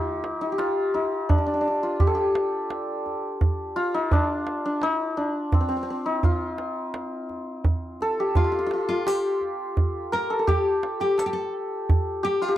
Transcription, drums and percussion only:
0.24 tombak tek
0.59 tombak tek
0.95 tombak ka
1.30 tombak dum
2.00 tombak dum
2.35 tombak tek
2.70 tombak tek
3.06 tombak ka
3.41 tombak dum
4.12 tombak dum
4.47 tombak tek
4.82 tombak tek
5.17 tombak ka
5.52 tombak dum
6.23 tombak dum
6.58 tombak tek
6.94 tombak tek
7.29 tombak ka
7.64 tombak dum
8.01 tombak ka
8.35 tombak dum
8.71 tombak tek
9.07 tombak tek
9.41 tombak ka
9.77 tombak dum
10.48 tombak dum
10.83 tombak tek
11.19 tombak tek
11.89 tombak dum

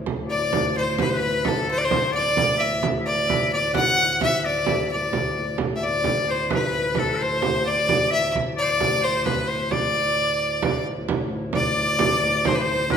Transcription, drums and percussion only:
0.06 frame drum
0.30 frame drum
0.53 frame drum
0.76 frame drum
0.98 frame drum
1.45 frame drum
1.68 frame drum
1.91 frame drum
2.14 frame drum
2.37 frame drum
2.83 frame drum
3.07 frame drum
3.30 frame drum
3.52 frame drum
3.75 frame drum
4.21 frame drum
4.66 frame drum
4.90 frame drum
5.13 frame drum
5.35 frame drum
5.58 frame drum
5.82 frame drum
6.04 frame drum
6.28 frame drum
6.51 frame drum
6.95 frame drum
7.19 frame drum
7.42 frame drum
7.66 frame drum
7.89 frame drum
8.35 frame drum
8.58 frame drum
8.80 frame drum
9.02 frame drum
9.26 frame drum
9.71 frame drum
9.94 frame drum
10.62 frame drum
11.08 frame drum
11.32 frame drum
11.53 frame drum
11.77 frame drum
11.99 frame drum
12.45 frame drum
12.69 frame drum
12.90 frame drum

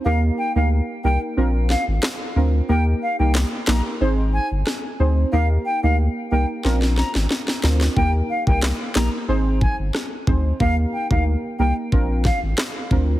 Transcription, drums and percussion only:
1.70 snare
2.03 cross-stick, snare, clap
3.35 snare, clap
3.67 snare, clap
4.67 cross-stick, snare
6.65 snare
6.82 snare
6.98 snare
7.15 snare
7.31 snare
7.48 snare
7.64 snare
7.81 snare
7.97 kick
8.47 kick
8.63 snare, clap
8.95 snare, clap
9.61 kick
9.95 cross-stick, snare
10.27 kick
10.60 kick
11.11 kick
11.92 kick
12.25 kick, snare
12.58 cross-stick, snare, clap
12.91 kick

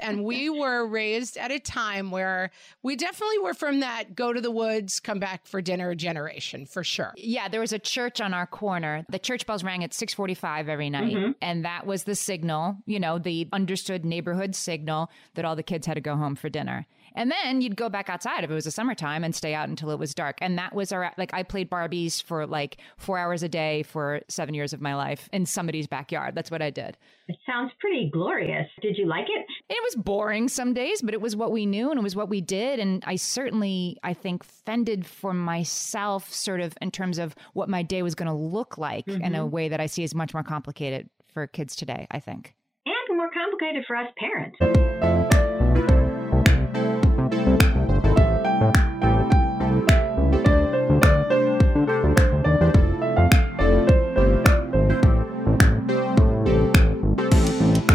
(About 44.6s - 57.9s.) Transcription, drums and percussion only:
44.75 kick
45.31 finger snap, kick
45.89 kick
46.46 finger snap, kick
47.03 kick
47.60 finger snap, kick
48.17 kick
48.75 finger snap, kick
49.32 kick
49.89 finger snap, kick
50.46 kick
51.03 finger snap, kick
51.60 kick
52.17 finger snap, kick
52.74 kick
53.32 finger snap, kick
53.89 kick
54.46 finger snap, kick
55.03 kick
55.60 finger snap, kick
56.17 kick
56.74 finger snap, kick
57.32 kick, crash
57.47 closed hi-hat
57.75 closed hi-hat
57.89 finger snap, kick

